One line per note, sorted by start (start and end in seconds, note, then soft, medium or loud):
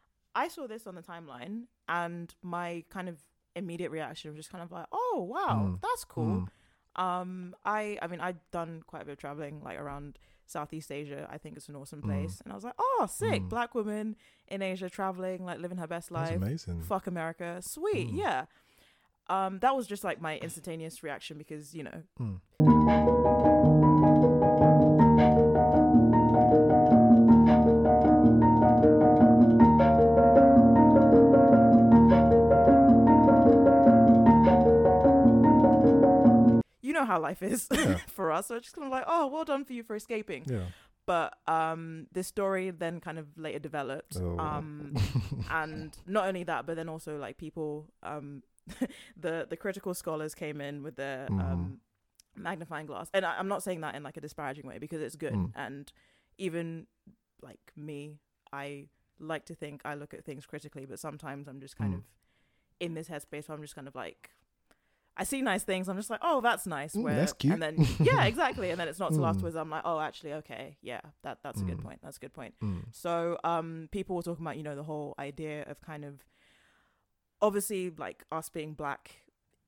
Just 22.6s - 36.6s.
22.60 22.77 D#3 soft
22.67 24.93 D#2 soft
22.67 22.97 B5 soft
22.87 23.03 D#5 soft
22.87 23.03 G#5 soft
23.07 23.36 B4 soft
23.24 23.41 D#5 soft
23.24 23.41 G#5 soft
23.43 24.04 D#4 soft
23.43 23.60 D#5 soft
23.43 23.60 G#5 soft
23.63 23.93 D#3 soft
23.82 24.12 B5 soft
24.02 24.18 D#5 soft
24.02 24.19 G#5 soft
24.22 24.83 D#4 soft
24.22 24.52 B4 soft
24.42 24.58 D#5 soft
24.42 24.57 G#5 soft
24.61 24.78 D#3 soft
24.61 24.77 D#5 soft
24.61 24.77 G#5 soft
24.79 24.97 D#3 soft
24.99 27.24 D#2 soft
24.99 25.28 A#5 soft
25.18 25.34 D#5 soft
25.18 25.34 F#5 soft
25.36 25.66 A#4 soft
25.55 25.71 D#5 soft
25.55 25.72 F#5 soft
25.73 26.35 D#4 soft
25.73 25.90 D#5 soft
25.73 25.91 F#5 soft
25.93 26.24 A#2 soft
26.13 26.43 A#5 soft
26.34 26.50 D#5 soft
26.34 26.50 F#5 soft
26.51 27.12 D#4 soft
26.51 26.81 A#4 soft
26.69 26.86 D#5 soft
26.69 26.87 F#5 soft
26.91 27.08 A#2 soft
26.91 27.07 D#5 soft
26.91 27.07 F#5 soft
27.10 27.39 A#2 soft
27.28 29.56 D#2 soft
27.28 27.58 A#5 soft
27.48 27.64 D#5 soft
27.48 27.64 F#5 soft
27.66 27.96 A#4 soft
27.85 28.01 D#5 soft
27.85 28.02 F#5 soft
28.04 28.65 D#4 soft
28.04 28.21 D#5 soft
28.04 28.21 F#5 soft
28.23 28.53 A#2 soft
28.42 28.72 A#5 soft
28.61 28.79 D#5 soft
28.61 28.79 F#5 soft
28.82 29.44 D#4 soft
28.82 29.13 A#4 soft
29.01 29.18 D#5 soft
29.01 29.18 F#5 soft
29.20 29.38 A#2 soft
29.20 29.38 D#5 soft
29.20 29.38 F#5 soft
29.40 29.59 A#2 soft
29.60 31.87 D#2 soft
29.60 29.90 A#5 medium
29.79 29.96 C#5 soft
29.79 29.96 F5 soft
29.98 30.29 A#4 soft
30.17 30.34 C#5 soft
30.17 30.34 F5 soft
30.36 30.98 C#4 soft
30.36 30.53 C#5 soft
30.36 30.54 F5 soft
30.56 30.87 A#2 soft
30.75 31.14 D#4 soft
30.75 31.06 A#5 soft
30.95 31.12 C#5 soft
30.95 31.12 F5 soft
31.12 31.74 C#4 soft
31.12 31.44 A#4 soft
31.33 31.50 C#5 soft
31.33 31.50 F5 soft
31.52 31.70 A#2 soft
31.52 31.69 C#5 soft
31.52 31.70 F5 soft
31.72 32.02 A#2 soft
31.91 34.22 D#2 soft
31.91 32.22 A#5 soft
32.11 32.28 C#5 soft
32.11 32.29 F5 soft
32.31 32.61 A#4 soft
32.50 32.66 C#5 soft
32.50 32.66 F5 soft
32.67 33.30 C#4 soft
32.67 32.85 C#5 soft
32.67 32.86 F5 soft
32.88 33.19 A#2 soft
33.07 33.47 D#4 soft
33.07 33.38 A#5 soft
33.27 33.45 C#5 soft
33.27 33.45 F5 soft
33.45 34.09 C#4 soft
33.45 33.78 A#4 soft
33.66 33.84 C#5 soft
33.66 33.84 F5 soft
33.86 34.05 A#2 soft
33.86 34.04 C#5 soft
33.86 34.04 F5 soft
34.07 34.26 A#2 soft
34.26 36.62 D#2 soft
34.26 34.57 A#5 medium
34.47 34.64 C#5 soft
34.47 34.64 F#5 soft
34.65 34.97 A#4 soft
34.85 35.02 C#5 soft
34.85 35.03 F#5 soft
35.04 35.68 C#4 soft
35.04 35.22 C#5 soft
35.04 35.22 F#5 soft
35.23 35.56 A#2 soft
35.44 35.84 D#4 soft
35.44 35.76 A#5 soft
35.63 35.82 C#5 soft
35.63 35.82 F#5 soft
35.84 36.49 C#4 soft
35.84 36.16 A#4 soft
36.03 36.22 C#5 soft
36.03 36.22 F#5 soft
36.24 36.43 A#2 soft
36.24 36.43 C#5 soft
36.24 36.43 F#5 soft
36.44 36.62 A#2 soft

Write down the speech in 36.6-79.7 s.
you know how life is Yeah. for us. So it's just kind of like, "Oh, well done for you for escaping." Yeah. but um this story then kind of later developed Oh. um and not only that but then also like people um the the critical scholars came in with their Mhm. um magnifying glass and I, i'm not saying that in like a disparaging way because it's good Mm. and even like me i like to think i look at things critically but sometimes i'm just kind Mm. of in this headspace where i'm just kind of like I see nice things. I'm just like, oh, that's nice. Mm, that's cute. And then, yeah, exactly. And then it's not till Mm. afterwards I'm like, oh, actually, okay, yeah, that that's a good Mm. point. That's a good point. Mm. So, um, people were talking about, you know, the whole idea of kind of, obviously, like us being black